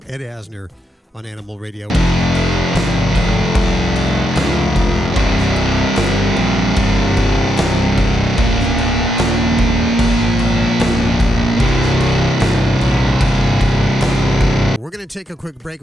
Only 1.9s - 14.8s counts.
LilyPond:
<<
  \new Staff \with { instrumentName = "Distorted electric guitar" } { \clef bass \time 4/4 \key bes \dorian \tempo 4 = 75 <f, c f>1 | <c, g, c>1 | <bes, f bes>1 | <c, g, c>1 | }
  \new Staff \with { instrumentName = "Fingered electric bass" } { \clef bass \time 4/4 \key bes \dorian f,,4 aes,,4 c,4 des,4 | c,,4 g,,8 bes,,8 g,,4 c,,4 | des,,4 ees,,4 aes,,4 des,,4 | c,,4 g,,8 bes,,8 g,,4 g,,4 | }
  \new DrumStaff \with { instrumentName = "Drums" } \drummode { \time 4/4 <cymc bd>8 cymc8 <cymc sn>8 <cymc bd>8 <cymc bd>8 cymc8 <cymc sn>8 <cymc bd>8 | <cymc bd>16 sn16 cymc8 <cymc sn>8 cymc8 <cymc bd>8 <cymc bd>8 <cymc sn>8 <cymc bd>8 | <cymc bd>16 sn16 cymc8 <cymc sn>8 <cymc bd>8 <cymc bd>8 cymc8 <cymc sn>8 <cymc bd>8 | <cymc bd>16 sn16 cymc8 <cymc sn>8 cymc8 <cymc bd>8 <cymc bd>8 <cymc sn>8 <cymc bd>8 | }
>>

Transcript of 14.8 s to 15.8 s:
We're going to take a quick break.